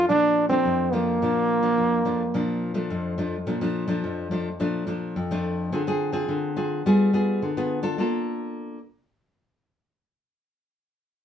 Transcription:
0.09 A#2 F3 A3 D4
0.49 F3 A3 C4 D4
0.65 F2
0.93 F3 A3 A#3 D4
1.22 A#2 F3 D4
1.63 F3 D4
1.78 F2
2.05 F3 A3 D4
2.34 A#2 F3 D4
2.74 F3 A3 D4
2.90 F2
3.18 F3 A3 D4
3.47 A#2 F3 A3 D4
3.61 F3 A3 D4
3.88 F3 A3 D4
4.04 F2
4.31 F3 A3 D4
4.60 A#2 F3 A3 D4
4.87 F3 A3 D4
5.16 F2
5.31 F3 A3 D4
5.72 D3 C4 F4 G#4
5.87 C4 F4 G#4
6.13 C4 F4 G#4
6.28 D3
6.56 C4 F4 G#4
6.86 G3 B3 F4 G#4
7.13 B3 F4 G#4
7.42 D3
7.57 B3 F4 G#4
7.83 D4 F4 A4
7.98 A#3 D4 F4 A4

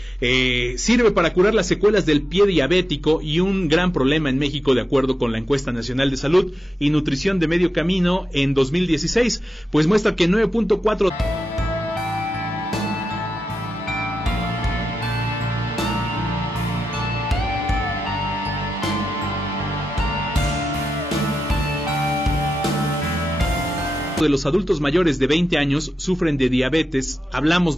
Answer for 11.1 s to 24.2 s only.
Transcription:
Already playing: A3 C4 F4 D6
11.12 D4 A4
11.19 A1 A2 G3 D4 E4 A4 E5, kick, open hi-hat
11.27 E4 A4
11.33 E4 A4
11.43 E4 A4
11.51 E4 A4
11.58 A1 E4 A4 E6, kick
11.66 E4 A4
11.73 E4 A4
11.81 E4 A4
11.88 E4 A4
11.96 A1 D4 E4 A4 G5, open hi-hat
12.04 E4 A4
12.12 E4 A4
12.18 E4 A4
12.26 E4 A4
12.34 A1 E4 A4 A6
12.41 E4 A4
12.49 E4 A4
12.56 E4 A4
12.64 E4 A4
12.72 A1 D4 E4 A4 A5, snare, open hi-hat
12.80 E4 A4
12.88 E4 A4
12.94 E4 A4
13.02 E4 A4
13.10 A1 D3 E4 A4 E6
13.18 E4 A4
13.26 E4 A4
13.34 E4 A4
13.41 E4 A4
13.48 A1 G3 E4 A4, open hi-hat
13.57 E4 A4
13.64 E4 A4
13.71 E4 A4
13.79 E4 A4
13.87 A1 D4 E4 A4 G5 E6
13.95 E4 A4
14.02 E4 A4
14.10 E4 A4
14.17 E4 A4
14.26 A#1 A#2 D3 A#3 D4 A4 F5 F6, kick, open hi-hat
14.33 A#2 D3 D4 A4
14.41 A#2 D3 D4 A4
14.49 A#2 D3 D4 A4
14.56 A#2 D3 D4 A4
14.63 A#1 A#2 D3 D4 A4, kick
14.71 A#2 D3 D4 A4
14.78 A#2 D3 D4 A4
14.86 A#2 D3 D4 A4
14.93 A#2 D3 D4 A4
15.02 A#1 A#2 D3 D4 A4 A5 G6, open hi-hat
15.09 A#2 D3 D4 A4
15.17 A#2 D3 D4 A4
15.24 A#2 D3 D4 A4
15.32 A#2 D3 D4 A4
15.40 A#1 A#2 D3 D4 A4 F6
15.47 A#2 D3 D4
15.52 A#2 D4 A4
15.56 D3 A4
15.62 A#2 D3 D4
15.68 A#2 D3 D4 A4
15.74 D4 A4
15.78 A#1 A#2 D3 D4 A#5 E6, snare, open hi-hat
15.82 D4 A4
15.86 A#2 D3 A4
15.93 A#2 D3 D4 A4
16.01 A#2 D3 D4
16.06 A#2 D3 D4 A4
16.13 A#1 D4 A4
16.17 A#2 D3 F3
16.22 A#2 D3 D4 A4
16.29 A#2 D3 D4 A4
16.37 A#2 D3 D4 A4
16.46 A#2 D3 D4 A4
16.53 A#1 A#2 D3 A#3 D4 A4, open hi-hat
16.60 A#2 D3 D4 A4
16.68 A#2 D3 D4 A4
16.75 A#2 D3 D4 A4
16.83 A#2 D3 D4 A4
16.92 A#1 A#2 D3 D4 A4 A5 D6, snare
16.99 A#2 D3 D4 A4
17.06 A#2 D3 D4 A4
17.15 A#2 D3 D4 A4
17.22 A#2 D3 D4 A4
17.31 G1 G2 D3 G3 D4 A4 G5, kick
17.37 G2 D3 D4 A4
17.46 G2 D3 D4 A4
17.53 G2 D3 D4 A4
17.61 G2 D3 D4 A4
17.69 G1 G2 D3 D4 A4 E6, kick
17.77 G2 D3 D4 A4
17.84 G2 D3 D4 A4
17.89 G2 D4 A4 F5
17.94 D3
17.99 G2 D3 D4 A4
18.07 G1 G2 D3 D4 A4 A#5
18.15 G2 D3 D4 A4
18.22 G2 D4 A4
18.26 G2 D3 D4 A4
18.33 D3
18.37 G2 D3 D4 A4
18.44 G1 G2 D4 A4 A6
18.49 D3 D4
18.53 G2 D3 A4
18.60 G2 D4 A4
18.65 G2 D3 D4 A4
18.72 G2 D3 D4
18.76 D3 A4
18.82 G1 G2 D4 A4 C6, snare
18.87 D3 D4
18.91 G2 D3 A4
18.98 G2 D3 D4 A4
19.06 G2 D4 A4
19.11 G2 D3 D4
19.15 D3 A4
19.21 G1 G2 G3 D4 A4 F6
19.26 D3 D4 A4
19.30 G2 D3
19.37 G2 D4 A4
19.41 G2 D3 D4 A4
19.48 D3 D4
19.53 G2 A4
19.57 G1 G2 D3 A#3 D4 A4
19.65 G2 D3 D4 A4
19.72 G2 D3 D4 A4
19.80 G2 D3 D4 A4
19.88 G2 D3 D4 A4
19.96 G1 G2 D3 D4 A4 F6, kick, snare
20.00 D3 A#5
20.05 G2 D4 A4
20.11 G2 D3 D4 A4
20.19 G2 D3 D4 A4
20.26 G2 D3 D4 A4
20.35 D2 D3 A3 D4 D5 F5 F6, kick, crash
20.73 D2 D3 A3 D4, open hi-hat
21.11 D2 D3 A3 D4 E6, snare, open hi-hat
21.49 D2 D3 A3 D4 A5, kick, open hi-hat
21.87 D2 D3 A3 D4 G5 F6, open hi-hat
22.07 snare
22.25 D2 D3 A3 D4, kick, open hi-hat
22.63 D2 D3 A3 D4 E6, snare, open hi-hat
23.02 E2 D3 A3 D4 E4, snare, open hi-hat
23.39 F1 F2 C3 F3 A4 F5 F6, kick, open hi-hat
23.77 F1 F2 C3 F3 G6, open hi-hat
24.15 F1 F2 C3 F3 C4

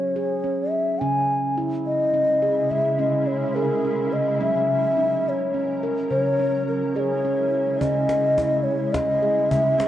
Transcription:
Already playing: F#3 C#4 C#5
0.16 G#4
0.44 C#4
0.70 E5
0.99 C#3 C#4 G#5
1.03 C#3 G#3 E4
1.58 E4
1.86 D#5
2.14 C#4
2.42 G#4
2.71 C#3 E5
2.99 C#4 D#5
3.27 C#5
3.55 G#4 A#4
3.85 C#4
4.13 D#5
4.40 F#3 C#4 A#4 E5
4.97 D#4
5.29 C#5
5.54 C#4
5.83 A#4
6.10 C#3 G#3 E4 C#5
6.40 C#4
6.68 A#4
6.96 G#4 C#5 D#5
7.25 C#4
7.80 C#3 G#3 C#4 E4 D#5, cajon bass
8.09 cajon slap
8.38 E4, cajon bass
8.64 C#5, cajon slap
8.93 C#4 D#5, cajon bass, cajon slap
9.22 G#4, cajon slap
9.50 C#3 E5, cajon bass
9.79 C#4 D#5, cajon slap

